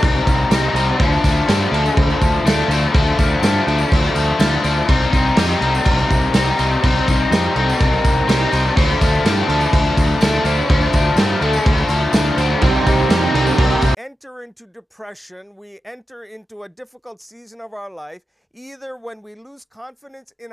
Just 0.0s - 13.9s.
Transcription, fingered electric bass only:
0, 0, Header, 1, 2, 480
1, 0, Start_track
1, 0, Tempo, 485437
1, 984, Time_signature, 4, 2, 24, 8
1, 8665, Tempo, 481541
1, 13833, End_track
2, 0, Start_track
2, 0, Title_t, "Fingered electric bass"
2, 0, Program_c, 0, 33
2, 30, Note_on_c, 0, 36, 107
2, 190, Note_off_c, 0, 36, 0
2, 263, Note_on_c, 0, 36, 81
2, 425, Note_off_c, 0, 36, 0
2, 500, Note_on_c, 0, 36, 88
2, 663, Note_off_c, 0, 36, 0
2, 726, Note_on_c, 0, 36, 106
2, 894, Note_off_c, 0, 36, 0
2, 989, Note_on_c, 0, 38, 98
2, 1149, Note_off_c, 0, 38, 0
2, 1226, Note_on_c, 0, 38, 98
2, 1387, Note_off_c, 0, 38, 0
2, 1465, Note_on_c, 0, 43, 94
2, 1627, Note_off_c, 0, 43, 0
2, 1696, Note_on_c, 0, 38, 83
2, 1861, Note_off_c, 0, 38, 0
2, 1946, Note_on_c, 0, 38, 97
2, 2107, Note_off_c, 0, 38, 0
2, 2189, Note_on_c, 0, 38, 93
2, 2350, Note_off_c, 0, 38, 0
2, 2419, Note_on_c, 0, 38, 89
2, 2583, Note_off_c, 0, 38, 0
2, 2651, Note_on_c, 0, 38, 99
2, 2817, Note_off_c, 0, 38, 0
2, 2911, Note_on_c, 0, 38, 108
2, 3071, Note_off_c, 0, 38, 0
2, 3149, Note_on_c, 0, 38, 105
2, 3310, Note_off_c, 0, 38, 0
2, 3384, Note_on_c, 0, 43, 102
2, 3547, Note_off_c, 0, 43, 0
2, 3628, Note_on_c, 0, 38, 90
2, 3789, Note_off_c, 0, 38, 0
2, 3871, Note_on_c, 0, 38, 91
2, 4031, Note_off_c, 0, 38, 0
2, 4100, Note_on_c, 0, 38, 77
2, 4264, Note_off_c, 0, 38, 0
2, 4343, Note_on_c, 0, 38, 84
2, 4506, Note_off_c, 0, 38, 0
2, 4591, Note_on_c, 0, 38, 96
2, 4751, Note_off_c, 0, 38, 0
2, 4827, Note_on_c, 0, 36, 92
2, 4989, Note_off_c, 0, 36, 0
2, 5070, Note_on_c, 0, 36, 105
2, 5231, Note_off_c, 0, 36, 0
2, 5310, Note_on_c, 0, 41, 95
2, 5471, Note_off_c, 0, 41, 0
2, 5546, Note_on_c, 0, 36, 88
2, 5708, Note_off_c, 0, 36, 0
2, 5792, Note_on_c, 0, 36, 85
2, 5952, Note_off_c, 0, 36, 0
2, 6039, Note_on_c, 0, 36, 84
2, 6196, Note_off_c, 0, 36, 0
2, 6263, Note_on_c, 0, 36, 94
2, 6426, Note_off_c, 0, 36, 0
2, 6514, Note_on_c, 0, 36, 99
2, 6673, Note_off_c, 0, 36, 0
2, 6759, Note_on_c, 0, 36, 102
2, 6916, Note_off_c, 0, 36, 0
2, 7003, Note_on_c, 0, 36, 98
2, 7159, Note_off_c, 0, 36, 0
2, 7223, Note_on_c, 0, 41, 87
2, 7386, Note_off_c, 0, 41, 0
2, 7469, Note_on_c, 0, 36, 92
2, 7629, Note_off_c, 0, 36, 0
2, 7719, Note_on_c, 0, 36, 93
2, 7876, Note_off_c, 0, 36, 0
2, 7954, Note_on_c, 0, 36, 76
2, 8112, Note_off_c, 0, 36, 0
2, 8182, Note_on_c, 0, 36, 85
2, 8344, Note_off_c, 0, 36, 0
2, 8431, Note_on_c, 0, 36, 106
2, 8590, Note_off_c, 0, 36, 0
2, 8671, Note_on_c, 0, 38, 98
2, 8830, Note_off_c, 0, 38, 0
2, 8911, Note_on_c, 0, 38, 105
2, 9071, Note_off_c, 0, 38, 0
2, 9148, Note_on_c, 0, 43, 95
2, 9309, Note_off_c, 0, 43, 0
2, 9385, Note_on_c, 0, 38, 96
2, 9547, Note_off_c, 0, 38, 0
2, 9627, Note_on_c, 0, 38, 95
2, 9788, Note_off_c, 0, 38, 0
2, 9870, Note_on_c, 0, 38, 90
2, 10030, Note_off_c, 0, 38, 0
2, 10112, Note_on_c, 0, 38, 90
2, 10272, Note_off_c, 0, 38, 0
2, 10337, Note_on_c, 0, 38, 101
2, 10502, Note_off_c, 0, 38, 0
2, 10591, Note_on_c, 0, 38, 94
2, 10751, Note_off_c, 0, 38, 0
2, 10830, Note_on_c, 0, 38, 104
2, 10990, Note_off_c, 0, 38, 0
2, 11052, Note_on_c, 0, 43, 92
2, 11219, Note_off_c, 0, 43, 0
2, 11302, Note_on_c, 0, 38, 82
2, 11465, Note_off_c, 0, 38, 0
2, 11553, Note_on_c, 0, 38, 93
2, 11713, Note_off_c, 0, 38, 0
2, 11783, Note_on_c, 0, 38, 88
2, 11946, Note_off_c, 0, 38, 0
2, 12020, Note_on_c, 0, 38, 88
2, 12183, Note_off_c, 0, 38, 0
2, 12258, Note_on_c, 0, 38, 99
2, 12422, Note_off_c, 0, 38, 0
2, 12506, Note_on_c, 0, 36, 107
2, 12667, Note_off_c, 0, 36, 0
2, 12753, Note_on_c, 0, 36, 100
2, 12911, Note_off_c, 0, 36, 0
2, 12981, Note_on_c, 0, 41, 99
2, 13143, Note_off_c, 0, 41, 0
2, 13227, Note_on_c, 0, 36, 88
2, 13387, Note_off_c, 0, 36, 0
2, 13468, Note_on_c, 0, 36, 91
2, 13628, Note_off_c, 0, 36, 0
2, 13711, Note_on_c, 0, 36, 83
2, 13833, Note_off_c, 0, 36, 0
2, 13833, End_track
0, 0, End_of_file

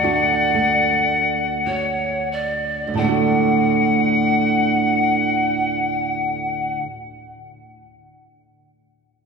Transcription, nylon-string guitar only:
0, 0, Header, 1, 2, 480
1, 0, Start_track
1, 0, Key_signature, 2, "major"
1, 0, Tempo, 1005025
1, 261, Tempo, 1129944
1, 741, Tempo, 1268499
1, 1223, Time_signature, 3, 2, 24, 8
1, 1701, Tempo, 1242236
1, 2661, Tempo, 1321586
1, 3588, End_track
2, 0, Start_track
2, 0, Title_t, "Nylon-string guitar"
2, 0, Program_c, 0, 24
2, 0, Note_on_c, 0, 38, 66
2, 14, Note_on_c, 0, 57, 47
2, 18, Note_on_c, 0, 62, 47
2, 20, Note_on_c, 0, 66, 52
2, 259, Note_off_c, 0, 57, 0
2, 261, Note_on_c, 0, 57, 46
2, 736, Note_off_c, 0, 66, 0
2, 738, Note_on_c, 0, 66, 47
2, 1190, Note_off_c, 0, 38, 0
2, 1194, Note_on_c, 0, 38, 49
2, 1218, Note_on_c, 0, 45, 52
2, 1232, Note_on_c, 0, 50, 58
2, 1247, Note_off_c, 0, 57, 0
2, 1249, Note_on_c, 0, 57, 57
2, 1256, Note_off_c, 0, 62, 0
2, 1258, Note_on_c, 0, 62, 58
2, 1272, Note_off_c, 0, 66, 0
2, 1274, Note_on_c, 0, 66, 55
2, 2683, Note_off_c, 0, 38, 0
2, 2706, Note_off_c, 0, 45, 0
2, 2719, Note_off_c, 0, 50, 0
2, 2735, Note_off_c, 0, 57, 0
2, 2744, Note_off_c, 0, 62, 0
2, 2759, Note_off_c, 0, 66, 0
2, 3588, End_track
0, 0, End_of_file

